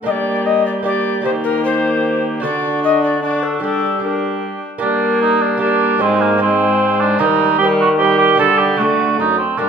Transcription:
0.03 trombone G3, lute G3 A#3 D4 G4, viola A#3, cor anglais G4, recorder D#5
0.10 recorder D5
0.46 recorder D#5
0.66 recorder D5
0.83 lute A#3 D4 G4, viola A#3, cor anglais G4, recorder D5
1.22 trombone D#3, lute D#3 A#3 D#4 G4, viola A#3, cor anglais G4, recorder C5
1.44 recorder A#4
1.65 recorder C5
2.40 trombone D3, lute D3 D4 F#4 A4, viola D4, cor anglais F#4
2.44 recorder D5
2.83 recorder D#5
3.03 recorder D5
3.23 viola D4, cor anglais F#4, recorder D5
3.43 recorder A4
3.60 trombone G3, lute G3 D4 G4, viola D4, cor anglais G4, recorder A4
3.99 lute D4 G4, cor anglais G4
4.04 viola D4, recorder A#4
4.78 lute G3 A#3 G4, viola A#3, cor anglais D4, recorder A#4
4.83 trombone G3
5.21 cor anglais D#4
5.41 cor anglais D4
5.57 lute A#3 G4, viola A#3, cor anglais D4, recorder A#4
5.98 trombone G#2, lute G#3 C4 D#4, viola G#3, cor anglais C4, recorder C5
6.02 lute G#2
6.21 cor anglais A#3
6.37 lute G#3 C4 D#4, cor anglais C4
6.42 viola G#3, recorder C5
7.00 cor anglais D4
7.19 trombone D#3, lute D#3 A#3 D#4, viola G3, cor anglais D#4, recorder C5
7.26 recorder A#4
7.58 viola G3, cor anglais G4, recorder C5
7.65 recorder A#4
7.81 cor anglais F#4
7.98 viola G3, cor anglais G4, recorder C5
8.03 recorder A#4
8.18 cor anglais G4
8.35 lute D3 A3 D4 G4, cor anglais A4, recorder D5
8.39 trombone D3, viola G3
8.57 cor anglais G4
8.76 trombone D3, lute A3 D4, viola A3, cor anglais F#4, recorder D5
8.81 lute D3
9.19 lute F#2, trombone F#2, cor anglais D#4
9.38 cor anglais C4
9.57 lute G2 A#3 D4, trombone G2, viola G3, cor anglais D4, recorder A#4

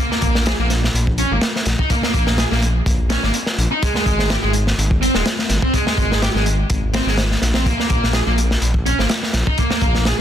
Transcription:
0.11 distorted electric guitar A#3, snare
0.22 detuned saw bass A#1, distorted electric guitar A#3, kick, closed hi-hat
0.35 snare
0.46 distorted electric guitar G#4, snare, closed hi-hat
0.59 detuned saw bass A#1, distorted electric guitar A#3
0.70 snare, closed hi-hat
0.84 snare
0.94 detuned saw bass A#1, closed hi-hat
1.07 kick
1.18 distorted electric guitar C#4, closed hi-hat
1.31 detuned saw bass G#1, distorted electric guitar A#3
1.41 snare, closed hi-hat
1.56 snare
1.66 detuned saw bass A#1, snare, closed hi-hat
1.79 distorted electric guitar D#4, kick
1.90 distorted electric guitar A#3, kick, closed hi-hat
2.03 distorted electric guitar A#3, snare
2.14 detuned saw bass A#1, distorted electric guitar A#3, kick, closed hi-hat
2.27 snare
2.38 distorted electric guitar G#4, snare, closed hi-hat
2.51 detuned saw bass A#1, distorted electric guitar A#3, snare
2.62 closed hi-hat
2.86 detuned saw bass A#1, kick, closed hi-hat
3.10 distorted electric guitar C#4, snare, closed hi-hat
3.23 detuned saw bass G#1, distorted electric guitar A#3, snare
3.34 closed hi-hat
3.46 snare
3.58 detuned saw bass A#1, closed hi-hat
3.71 distorted electric guitar D#4
3.83 distorted electric guitar G#3, kick, closed hi-hat
3.95 distorted electric guitar G#3, snare
4.06 detuned saw bass G#1, distorted electric guitar G#3, kick, closed hi-hat
4.19 snare
4.30 distorted electric guitar G4, snare, closed hi-hat
4.43 detuned saw bass G#1, distorted electric guitar G#3
4.53 closed hi-hat
4.67 snare
4.78 detuned saw bass G#1, closed hi-hat
4.91 kick
5.02 distorted electric guitar C4, closed hi-hat
5.15 detuned saw bass D#1, distorted electric guitar G#3, snare
5.26 snare, closed hi-hat
5.39 snare
5.50 detuned saw bass G#1, snare, closed hi-hat
5.62 distorted electric guitar C4, kick
5.74 distorted electric guitar G#3, kick, closed hi-hat
5.87 distorted electric guitar G#3, snare
5.98 detuned saw bass G#1, distorted electric guitar G#3, kick, closed hi-hat
6.12 snare
6.22 distorted electric guitar G4, snare, closed hi-hat
6.34 detuned saw bass G#1, distorted electric guitar G#3, snare
6.46 closed hi-hat
6.70 detuned saw bass G#1, kick, closed hi-hat
6.94 distorted electric guitar C4, snare, closed hi-hat
7.06 detuned saw bass G#1, distorted electric guitar G#3, snare
7.18 snare, closed hi-hat
7.31 snare
7.42 detuned saw bass A#1, snare, closed hi-hat
7.54 distorted electric guitar C4, snare, closed hi-hat
7.66 distorted electric guitar A#3, kick, closed hi-hat
7.79 distorted electric guitar A#3, snare
7.90 detuned saw bass A#1, distorted electric guitar A#3, kick, closed hi-hat
8.04 snare
8.13 distorted electric guitar G#4, snare, closed hi-hat
8.27 detuned saw bass A#1, distorted electric guitar A#3
8.38 closed hi-hat
8.51 snare
8.61 detuned saw bass A#1, closed hi-hat
8.74 kick
8.86 distorted electric guitar C#4, closed hi-hat
8.98 detuned saw bass G#1, distorted electric guitar A#3, snare
9.09 snare, closed hi-hat
9.23 snare
9.33 detuned saw bass A#1, snare, closed hi-hat
9.47 distorted electric guitar D#4, kick
9.58 distorted electric guitar A#3, kick, closed hi-hat
9.71 distorted electric guitar A#3, snare
9.81 detuned saw bass A#1, distorted electric guitar A#3, kick, closed hi-hat
9.95 snare
10.05 distorted electric guitar G#4, snare, closed hi-hat

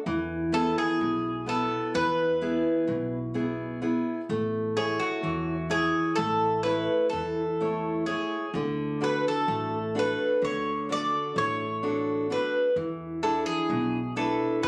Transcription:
0.06 upright bass E2, steel-string acoustic guitar E3
0.52 steel-string acoustic guitar B3 E4 G#4, bouzouki A4
0.78 bouzouki G#4
1.01 upright bass B1, steel-string acoustic guitar B2
1.46 steel-string acoustic guitar B3 E4 B4, bouzouki A4
1.94 upright bass E2, steel-string acoustic guitar E3, bouzouki B4
2.41 steel-string acoustic guitar B3 E4 G#4
2.88 upright bass B1, steel-string acoustic guitar B2
3.34 steel-string acoustic guitar B3 E4 G#4
3.82 steel-string acoustic guitar B3 E4 G#4
4.29 upright bass A1, steel-string acoustic guitar A3
4.77 steel-string acoustic guitar E4 A4 C#5, bouzouki G#4
5.00 bouzouki F#4
5.23 upright bass E2, steel-string acoustic guitar E3
5.70 steel-string acoustic guitar E4 C#5, bouzouki G#4
6.16 upright bass A1, steel-string acoustic guitar A3, bouzouki A4
6.63 steel-string acoustic guitar E4 A4 C#5, bouzouki B4
7.09 upright bass E2, steel-string acoustic guitar E3, bouzouki A4
7.61 steel-string acoustic guitar A3 E4 C#5
8.06 steel-string acoustic guitar E4 C#5, bouzouki G#4
8.54 upright bass D2, steel-string acoustic guitar D3
9.01 steel-string acoustic guitar D4 F#4 A4, bouzouki B4
9.28 bouzouki A4
9.48 upright bass A1, steel-string acoustic guitar A3
9.95 steel-string acoustic guitar D4 F#4 A4
9.99 bouzouki B4
10.42 upright bass D2, steel-string acoustic guitar D3, bouzouki C#5
10.89 steel-string acoustic guitar D4 F#4 A4, bouzouki D5
11.36 upright bass A1, steel-string acoustic guitar A3, bouzouki C#5
11.83 steel-string acoustic guitar D4 F#4 A4
12.30 steel-string acoustic guitar D4 F#4 A4, bouzouki B4
12.76 upright bass E2, steel-string acoustic guitar E3
13.23 steel-string acoustic guitar D4 E4 G#4, bouzouki A4
13.46 bouzouki G#4
13.69 upright bass B1, steel-string acoustic guitar B2
14.16 steel-string acoustic guitar D4 E4 B4, bouzouki A4
14.63 upright bass E2, steel-string acoustic guitar E3, bouzouki B4

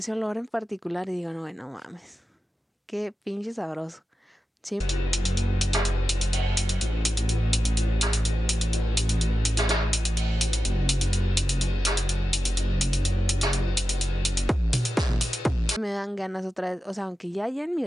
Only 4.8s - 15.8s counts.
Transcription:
Already playing: detuned saw bass F#1
4.89 closed hi-hat, ride
5.13 closed hi-hat, ride
5.25 closed hi-hat
5.37 closed hi-hat, ride
5.61 closed hi-hat, ride
5.73 snare, closed hi-hat
5.85 closed hi-hat, ride
6.09 closed hi-hat, ride
6.21 closed hi-hat, ride
6.33 closed hi-hat, open hi-hat
6.57 closed hi-hat, ride
6.69 closed hi-hat, ride
6.81 detuned saw bass A1, closed hi-hat, ride
7.05 closed hi-hat, ride
7.17 closed hi-hat
7.29 closed hi-hat, ride
7.53 closed hi-hat, ride
7.65 closed hi-hat
7.77 closed hi-hat, ride
8.01 snare, closed hi-hat, ride
8.13 closed hi-hat
8.25 closed hi-hat, ride
8.49 closed hi-hat, ride
8.61 closed hi-hat
8.73 closed hi-hat, ride
8.97 closed hi-hat, ride
9.09 closed hi-hat
9.21 closed hi-hat, ride
9.45 closed hi-hat, ride
9.57 snare, closed hi-hat
9.69 snare, closed hi-hat, ride
9.93 closed hi-hat, ride
10.05 closed hi-hat
10.17 closed hi-hat, open hi-hat
10.41 closed hi-hat, ride
10.53 closed hi-hat, ride
10.65 detuned saw bass F#1, closed hi-hat, ride
10.89 closed hi-hat, ride
11.01 closed hi-hat
11.13 closed hi-hat, ride
11.36 closed hi-hat, ride
11.49 closed hi-hat
11.61 closed hi-hat, ride
11.85 snare, closed hi-hat, ride
11.97 closed hi-hat
12.09 closed hi-hat, ride
12.33 closed hi-hat, ride
12.45 closed hi-hat
12.57 closed hi-hat, ride
12.81 closed hi-hat, ride
12.93 closed hi-hat
13.05 closed hi-hat, ride
13.29 closed hi-hat, ride
13.41 snare, closed hi-hat
13.53 closed hi-hat, ride
13.77 closed hi-hat, ride
13.89 closed hi-hat, ride
14.01 closed hi-hat, ride
14.25 closed hi-hat, ride
14.37 closed hi-hat
14.49 kick, closed hi-hat
14.73 mid tom, open hi-hat, ride
14.85 closed hi-hat
14.97 kick, snare, closed hi-hat
15.09 mid tom
15.21 open hi-hat, ride
15.33 closed hi-hat
15.45 kick, closed hi-hat, mid tom
15.69 snare, open hi-hat, ride

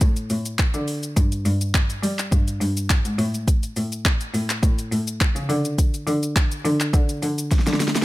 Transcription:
0.01 cello A2, kick, closed hi-hat, shaker
0.16 closed hi-hat, shaker
0.30 cello A2, open hi-hat, shaker
0.45 closed hi-hat, shaker
0.59 kick, clap, closed hi-hat, shaker
0.74 cello D3, closed hi-hat, shaker
0.88 open hi-hat, shaker
1.03 closed hi-hat, shaker
1.17 cello G2, kick, closed hi-hat, shaker
1.32 closed hi-hat, shaker
1.45 cello G2, open hi-hat, shaker
1.61 closed hi-hat, shaker
1.74 kick, clap, closed hi-hat, shaker
1.90 closed hi-hat, shaker
2.03 cello G3, open hi-hat, shaker
2.19 clap, closed hi-hat, shaker
2.32 cello G2, kick, closed hi-hat, shaker
2.48 closed hi-hat, shaker
2.61 cello G2, open hi-hat, shaker
2.77 closed hi-hat, shaker
2.90 kick, clap, closed hi-hat, shaker
3.05 cello G#2, closed hi-hat, shaker
3.19 cello A2, open hi-hat, shaker
3.34 closed hi-hat, shaker
3.48 kick, closed hi-hat, shaker
3.63 closed hi-hat, shaker
3.76 cello A2, open hi-hat, shaker
3.92 closed hi-hat, shaker
4.05 kick, clap, closed hi-hat, shaker
4.21 closed hi-hat, shaker
4.34 cello A2, open hi-hat, shaker
4.50 clap, closed hi-hat, shaker
4.63 cello A2, kick, closed hi-hat, shaker
4.79 closed hi-hat, shaker
4.92 cello A2, open hi-hat, shaker
5.07 closed hi-hat, shaker
5.21 kick, clap, closed hi-hat, shaker
5.36 cello C#3, closed hi-hat, shaker
5.49 cello D3, open hi-hat, shaker
5.65 closed hi-hat, shaker
5.78 kick, closed hi-hat, shaker
5.94 closed hi-hat, shaker
6.07 cello D3, open hi-hat, shaker
6.23 closed hi-hat, shaker
6.36 kick, clap, closed hi-hat, shaker
6.52 closed hi-hat, shaker
6.65 cello D3, open hi-hat, shaker
6.80 clap, closed hi-hat, shaker
6.94 cello D3, kick, closed hi-hat, shaker
7.09 closed hi-hat, shaker
7.23 cello D3, open hi-hat, shaker
7.38 closed hi-hat, shaker
7.51 kick, snare, closed hi-hat, shaker
7.59 snare
7.67 cello D3, snare, closed hi-hat, shaker
7.73 snare
7.80 snare, open hi-hat, shaker
7.88 snare
7.96 snare, closed hi-hat, shaker

